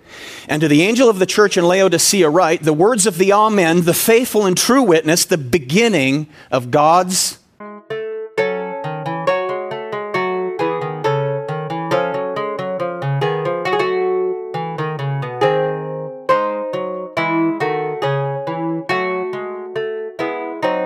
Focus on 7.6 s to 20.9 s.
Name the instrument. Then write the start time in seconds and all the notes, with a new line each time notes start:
lute
Already playing: G#3 E4
7.90 A3
8.38 F#3 C#4 A4
8.84 D#3
9.06 E3
9.27 F#3 F#4 C#5
9.49 G#3
9.71 A3
9.92 G#3
10.14 F#3 A3 F#4
10.59 E3 B3 G#4
10.81 D#3
11.04 C#3 C#4 A4
11.49 D#3
11.70 E3
11.91 F3 C#4 A4
12.14 F#3
12.36 G#3
12.59 F#3
12.80 F3
13.02 C#3
13.21 D#3 B3 G#4
13.45 F3
13.65 F#3 F#4
13.73 G#4
13.79 A3 F#4
14.54 E3
14.78 D#3
14.99 C#3
15.22 B2
15.41 D#3 C4 G#4
16.29 G#3 D#4 C5
16.73 F#3
17.17 E3 G#3 E4
17.60 D#3 A3 F#4
18.02 C#3 C#4 G#4
18.47 E3
18.89 F#3 A3 F#4
19.33 G#3
19.76 A3
20.19 G#3 B3 E4
20.62 F#3 C4 D#4